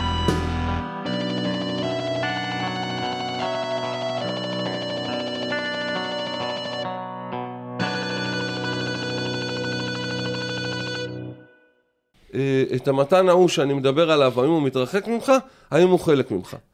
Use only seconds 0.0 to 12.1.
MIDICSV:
0, 0, Header, 1, 6, 480
1, 0, Start_track
1, 0, Key_signature, 2, "minor"
1, 0, Tempo, 784314
1, 646, Time_signature, 4, 2, 24, 8
1, 2094, Tempo, 831025
1, 3054, Tempo, 872093
1, 3534, Tempo, 925926
1, 4494, Tempo, 969305
1, 6639, End_track
2, 0, Start_track
2, 0, Title_t, "Lead electric guitar"
2, 0, Program_c, 0, 29
2, 2, Note_on_c, 0, 83, 88
2, 47, Note_off_c, 0, 83, 0
2, 50, Note_on_c, 0, 83, 74
2, 99, Note_off_c, 0, 83, 0
2, 110, Note_on_c, 0, 83, 86
2, 159, Note_off_c, 0, 83, 0
2, 650, Note_on_c, 0, 74, 94
2, 695, Note_off_c, 0, 74, 0
2, 697, Note_on_c, 0, 74, 73
2, 740, Note_off_c, 0, 74, 0
2, 742, Note_on_c, 0, 74, 93
2, 791, Note_off_c, 0, 74, 0
2, 797, Note_on_c, 0, 74, 80
2, 843, Note_off_c, 0, 74, 0
2, 845, Note_on_c, 0, 74, 87
2, 885, Note_off_c, 0, 74, 0
2, 888, Note_on_c, 0, 74, 85
2, 937, Note_off_c, 0, 74, 0
2, 946, Note_on_c, 0, 74, 92
2, 988, Note_off_c, 0, 74, 0
2, 991, Note_on_c, 0, 74, 81
2, 1035, Note_off_c, 0, 74, 0
2, 1038, Note_on_c, 0, 74, 84
2, 1087, Note_off_c, 0, 74, 0
2, 1094, Note_on_c, 0, 74, 70
2, 1118, Note_off_c, 0, 74, 0
2, 1120, Note_on_c, 0, 76, 103
2, 1168, Note_off_c, 0, 76, 0
2, 1170, Note_on_c, 0, 76, 72
2, 1220, Note_off_c, 0, 76, 0
2, 1224, Note_on_c, 0, 76, 91
2, 1268, Note_off_c, 0, 76, 0
2, 1271, Note_on_c, 0, 76, 79
2, 1320, Note_off_c, 0, 76, 0
2, 1323, Note_on_c, 0, 76, 84
2, 1364, Note_on_c, 0, 78, 107
2, 1372, Note_off_c, 0, 76, 0
2, 1403, Note_off_c, 0, 78, 0
2, 1405, Note_on_c, 0, 78, 77
2, 1449, Note_off_c, 0, 78, 0
2, 1452, Note_on_c, 0, 78, 89
2, 1493, Note_off_c, 0, 78, 0
2, 1495, Note_on_c, 0, 78, 82
2, 1539, Note_off_c, 0, 78, 0
2, 1541, Note_on_c, 0, 78, 86
2, 1586, Note_off_c, 0, 78, 0
2, 1593, Note_on_c, 0, 78, 119
2, 1635, Note_off_c, 0, 78, 0
2, 1638, Note_on_c, 0, 78, 85
2, 1684, Note_off_c, 0, 78, 0
2, 1690, Note_on_c, 0, 78, 107
2, 1732, Note_off_c, 0, 78, 0
2, 1735, Note_on_c, 0, 78, 92
2, 1775, Note_off_c, 0, 78, 0
2, 1778, Note_on_c, 0, 78, 112
2, 1824, Note_off_c, 0, 78, 0
2, 1827, Note_on_c, 0, 78, 91
2, 1871, Note_off_c, 0, 78, 0
2, 1873, Note_on_c, 0, 78, 111
2, 1912, Note_off_c, 0, 78, 0
2, 1915, Note_on_c, 0, 78, 96
2, 1960, Note_off_c, 0, 78, 0
2, 1963, Note_on_c, 0, 78, 105
2, 2009, Note_off_c, 0, 78, 0
2, 2013, Note_on_c, 0, 78, 86
2, 2049, Note_off_c, 0, 78, 0
2, 2051, Note_on_c, 0, 78, 96
2, 2076, Note_on_c, 0, 76, 101
2, 2097, Note_off_c, 0, 78, 0
2, 2112, Note_off_c, 0, 76, 0
2, 2114, Note_on_c, 0, 76, 74
2, 2159, Note_off_c, 0, 76, 0
2, 2168, Note_on_c, 0, 76, 88
2, 2213, Note_off_c, 0, 76, 0
2, 2219, Note_on_c, 0, 76, 78
2, 2264, Note_off_c, 0, 76, 0
2, 2266, Note_on_c, 0, 76, 85
2, 2300, Note_off_c, 0, 76, 0
2, 2302, Note_on_c, 0, 76, 74
2, 2342, Note_off_c, 0, 76, 0
2, 2344, Note_on_c, 0, 76, 95
2, 2389, Note_off_c, 0, 76, 0
2, 2395, Note_on_c, 0, 76, 79
2, 2439, Note_off_c, 0, 76, 0
2, 2441, Note_on_c, 0, 76, 82
2, 2481, Note_off_c, 0, 76, 0
2, 2483, Note_on_c, 0, 76, 67
2, 2529, Note_off_c, 0, 76, 0
2, 2534, Note_on_c, 0, 76, 84
2, 2549, Note_off_c, 0, 76, 0
2, 2551, Note_on_c, 0, 74, 88
2, 2594, Note_off_c, 0, 74, 0
2, 2597, Note_on_c, 0, 74, 63
2, 2640, Note_off_c, 0, 74, 0
2, 2642, Note_on_c, 0, 74, 76
2, 2681, Note_off_c, 0, 74, 0
2, 2683, Note_on_c, 0, 74, 69
2, 2727, Note_off_c, 0, 74, 0
2, 2735, Note_on_c, 0, 74, 81
2, 2769, Note_off_c, 0, 74, 0
2, 2771, Note_on_c, 0, 74, 63
2, 2808, Note_off_c, 0, 74, 0
2, 2811, Note_on_c, 0, 74, 77
2, 2855, Note_off_c, 0, 74, 0
2, 2859, Note_on_c, 0, 74, 73
2, 2902, Note_off_c, 0, 74, 0
2, 2905, Note_on_c, 0, 74, 81
2, 2947, Note_off_c, 0, 74, 0
2, 2949, Note_on_c, 0, 74, 72
2, 2990, Note_off_c, 0, 74, 0
2, 2992, Note_on_c, 0, 74, 80
2, 3036, Note_off_c, 0, 74, 0
2, 3038, Note_on_c, 0, 74, 67
2, 3080, Note_off_c, 0, 74, 0
2, 3083, Note_on_c, 0, 74, 85
2, 3118, Note_off_c, 0, 74, 0
2, 3120, Note_on_c, 0, 74, 70
2, 3159, Note_off_c, 0, 74, 0
2, 3162, Note_on_c, 0, 74, 86
2, 3202, Note_off_c, 0, 74, 0
2, 3204, Note_on_c, 0, 74, 75
2, 3242, Note_off_c, 0, 74, 0
2, 3244, Note_on_c, 0, 74, 78
2, 3286, Note_off_c, 0, 74, 0
2, 3288, Note_on_c, 0, 74, 73
2, 3330, Note_off_c, 0, 74, 0
2, 3332, Note_on_c, 0, 74, 82
2, 3367, Note_off_c, 0, 74, 0
2, 3370, Note_on_c, 0, 74, 69
2, 3412, Note_off_c, 0, 74, 0
2, 3418, Note_on_c, 0, 74, 80
2, 3455, Note_off_c, 0, 74, 0
2, 3457, Note_on_c, 0, 74, 68
2, 3494, Note_off_c, 0, 74, 0
2, 3496, Note_on_c, 0, 74, 86
2, 3538, Note_off_c, 0, 74, 0
2, 3540, Note_on_c, 0, 74, 71
2, 3580, Note_off_c, 0, 74, 0
2, 3583, Note_on_c, 0, 74, 86
2, 3616, Note_off_c, 0, 74, 0
2, 3618, Note_on_c, 0, 74, 69
2, 3656, Note_off_c, 0, 74, 0
2, 3658, Note_on_c, 0, 74, 78
2, 3695, Note_off_c, 0, 74, 0
2, 3697, Note_on_c, 0, 74, 71
2, 3732, Note_off_c, 0, 74, 0
2, 3734, Note_on_c, 0, 74, 82
2, 3774, Note_off_c, 0, 74, 0
2, 3780, Note_on_c, 0, 74, 67
2, 3815, Note_off_c, 0, 74, 0
2, 3817, Note_on_c, 0, 74, 75
2, 3852, Note_off_c, 0, 74, 0
2, 3854, Note_on_c, 0, 74, 64
2, 3894, Note_off_c, 0, 74, 0
2, 3897, Note_on_c, 0, 74, 69
2, 3935, Note_off_c, 0, 74, 0
2, 3937, Note_on_c, 0, 74, 61
2, 3977, Note_off_c, 0, 74, 0
2, 4489, Note_on_c, 0, 71, 82
2, 4522, Note_off_c, 0, 71, 0
2, 4524, Note_on_c, 0, 71, 62
2, 4562, Note_off_c, 0, 71, 0
2, 4563, Note_on_c, 0, 71, 68
2, 4601, Note_off_c, 0, 71, 0
2, 4603, Note_on_c, 0, 71, 64
2, 4639, Note_off_c, 0, 71, 0
2, 4641, Note_on_c, 0, 71, 67
2, 4675, Note_off_c, 0, 71, 0
2, 4677, Note_on_c, 0, 71, 63
2, 4715, Note_off_c, 0, 71, 0
2, 4717, Note_on_c, 0, 71, 76
2, 4753, Note_off_c, 0, 71, 0
2, 4755, Note_on_c, 0, 71, 61
2, 4790, Note_off_c, 0, 71, 0
2, 4792, Note_on_c, 0, 71, 70
2, 4830, Note_off_c, 0, 71, 0
2, 4833, Note_on_c, 0, 71, 61
2, 4869, Note_off_c, 0, 71, 0
2, 4871, Note_on_c, 0, 71, 80
2, 4906, Note_off_c, 0, 71, 0
2, 4908, Note_on_c, 0, 71, 71
2, 4946, Note_off_c, 0, 71, 0
2, 4952, Note_on_c, 0, 71, 81
2, 4988, Note_off_c, 0, 71, 0
2, 4990, Note_on_c, 0, 71, 70
2, 5019, Note_off_c, 0, 71, 0
2, 5021, Note_on_c, 0, 71, 73
2, 5059, Note_off_c, 0, 71, 0
2, 5061, Note_on_c, 0, 71, 72
2, 5097, Note_off_c, 0, 71, 0
2, 5099, Note_on_c, 0, 71, 79
2, 5132, Note_off_c, 0, 71, 0
2, 5134, Note_on_c, 0, 71, 70
2, 5172, Note_off_c, 0, 71, 0
2, 5175, Note_on_c, 0, 71, 76
2, 5213, Note_off_c, 0, 71, 0
2, 5215, Note_on_c, 0, 71, 65
2, 5252, Note_off_c, 0, 71, 0
2, 5254, Note_on_c, 0, 71, 78
2, 5291, Note_off_c, 0, 71, 0
2, 5293, Note_on_c, 0, 71, 69
2, 5327, Note_off_c, 0, 71, 0
2, 5329, Note_on_c, 0, 71, 83
2, 5364, Note_off_c, 0, 71, 0
2, 5366, Note_on_c, 0, 71, 72
2, 5402, Note_off_c, 0, 71, 0
2, 5404, Note_on_c, 0, 71, 75
2, 5442, Note_off_c, 0, 71, 0
2, 5444, Note_on_c, 0, 71, 69
2, 5479, Note_off_c, 0, 71, 0
2, 5481, Note_on_c, 0, 71, 76
2, 5518, Note_off_c, 0, 71, 0
2, 5520, Note_on_c, 0, 71, 63
2, 5555, Note_off_c, 0, 71, 0
2, 5557, Note_on_c, 0, 71, 82
2, 5595, Note_off_c, 0, 71, 0
2, 5600, Note_on_c, 0, 71, 66
2, 5632, Note_off_c, 0, 71, 0
2, 5634, Note_on_c, 0, 71, 78
2, 5672, Note_off_c, 0, 71, 0
2, 5676, Note_on_c, 0, 71, 61
2, 5706, Note_off_c, 0, 71, 0
2, 5708, Note_on_c, 0, 71, 76
2, 5746, Note_off_c, 0, 71, 0
2, 5753, Note_on_c, 0, 71, 61
2, 5785, Note_off_c, 0, 71, 0
2, 5787, Note_on_c, 0, 71, 73
2, 5823, Note_off_c, 0, 71, 0
2, 5825, Note_on_c, 0, 71, 68
2, 5863, Note_off_c, 0, 71, 0
2, 5865, Note_on_c, 0, 71, 70
2, 5900, Note_off_c, 0, 71, 0
2, 5902, Note_on_c, 0, 71, 61
2, 5938, Note_off_c, 0, 71, 0
2, 5940, Note_on_c, 0, 71, 73
2, 5976, Note_off_c, 0, 71, 0
2, 5978, Note_on_c, 0, 71, 57
2, 6011, Note_off_c, 0, 71, 0
2, 6012, Note_on_c, 0, 71, 69
2, 6049, Note_off_c, 0, 71, 0
2, 6051, Note_on_c, 0, 71, 61
2, 6090, Note_off_c, 0, 71, 0
2, 6639, End_track
3, 0, Start_track
3, 0, Title_t, "Pedal steel guitar"
3, 0, Program_c, 1, 26
3, 0, Note_on_c, 1, 52, 75
3, 0, Note_on_c, 1, 59, 66
3, 0, Note_on_c, 1, 62, 65
3, 0, Note_on_c, 1, 67, 69
3, 0, Note_on_c, 1, 74, 80
3, 621, Note_off_c, 1, 52, 0
3, 623, Note_off_c, 1, 62, 0
3, 624, Note_off_c, 1, 67, 0
3, 642, Note_on_c, 1, 62, 71
3, 643, Note_on_c, 1, 54, 73
3, 645, Note_on_c, 1, 71, 66
3, 2540, Note_off_c, 1, 59, 0
3, 2544, Note_off_c, 1, 74, 0
3, 2547, Note_off_c, 1, 54, 0
3, 2547, Note_off_c, 1, 62, 0
3, 2549, Note_off_c, 1, 71, 0
3, 6639, End_track
4, 0, Start_track
4, 0, Title_t, "Clean electric guitar"
4, 0, Program_c, 2, 27
4, 0, Note_on_c, 2, 52, 70
4, 0, Note_on_c, 2, 55, 74
4, 0, Note_on_c, 2, 59, 74
4, 0, Note_on_c, 2, 64, 79
4, 172, Note_off_c, 2, 52, 0
4, 172, Note_off_c, 2, 59, 0
4, 175, Note_on_c, 2, 59, 76
4, 410, Note_off_c, 2, 55, 0
4, 417, Note_on_c, 2, 55, 69
4, 646, Note_off_c, 2, 64, 0
4, 650, Note_off_c, 2, 55, 0
4, 659, Note_on_c, 2, 35, 79
4, 890, Note_on_c, 2, 42, 76
4, 1126, Note_on_c, 2, 47, 73
4, 1365, Note_on_c, 2, 62, 86
4, 1608, Note_on_c, 2, 54, 74
4, 1844, Note_off_c, 2, 47, 0
4, 1852, Note_on_c, 2, 47, 72
4, 1854, Note_off_c, 2, 35, 0
4, 2086, Note_off_c, 2, 54, 0
4, 2093, Note_on_c, 2, 54, 79
4, 2097, Note_off_c, 2, 42, 0
4, 2304, Note_off_c, 2, 59, 0
4, 2323, Note_off_c, 2, 47, 0
4, 2330, Note_on_c, 2, 47, 73
4, 2570, Note_on_c, 2, 35, 78
4, 2808, Note_on_c, 2, 42, 74
4, 3046, Note_off_c, 2, 47, 0
4, 3053, Note_on_c, 2, 47, 70
4, 3291, Note_off_c, 2, 62, 0
4, 3292, Note_off_c, 2, 54, 0
4, 3294, Note_on_c, 2, 62, 82
4, 3533, Note_on_c, 2, 54, 77
4, 3759, Note_off_c, 2, 47, 0
4, 3766, Note_on_c, 2, 47, 74
4, 3767, Note_off_c, 2, 35, 0
4, 3991, Note_off_c, 2, 54, 0
4, 3997, Note_on_c, 2, 54, 77
4, 4003, Note_off_c, 2, 42, 0
4, 4238, Note_off_c, 2, 47, 0
4, 4244, Note_on_c, 2, 47, 74
4, 4489, Note_on_c, 2, 35, 96
4, 4491, Note_off_c, 2, 54, 0
4, 4492, Note_off_c, 2, 47, 0
4, 4494, Note_on_c, 2, 42, 101
4, 4495, Note_off_c, 2, 62, 0
4, 4498, Note_on_c, 2, 47, 94
4, 4503, Note_on_c, 2, 54, 93
4, 4507, Note_on_c, 2, 62, 114
4, 6222, Note_off_c, 2, 35, 0
4, 6227, Note_off_c, 2, 42, 0
4, 6231, Note_off_c, 2, 47, 0
4, 6236, Note_off_c, 2, 54, 0
4, 6240, Note_off_c, 2, 62, 0
4, 6639, End_track
5, 0, Start_track
5, 0, Title_t, "Fingered electric bass"
5, 0, Program_c, 3, 33
5, 0, Note_on_c, 3, 28, 110
5, 472, Note_off_c, 3, 28, 0
5, 6639, End_track
6, 0, Start_track
6, 0, Title_t, "Drums"
6, 173, Note_on_c, 9, 38, 124
6, 173, Note_on_c, 9, 49, 71
6, 234, Note_off_c, 9, 38, 0
6, 234, Note_off_c, 9, 49, 0
6, 6639, End_track
0, 0, End_of_file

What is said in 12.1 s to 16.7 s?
את המתן ההוא שאני מדבר עליו, האם הוא מתרחק ממך, האם הוא חלק ממך?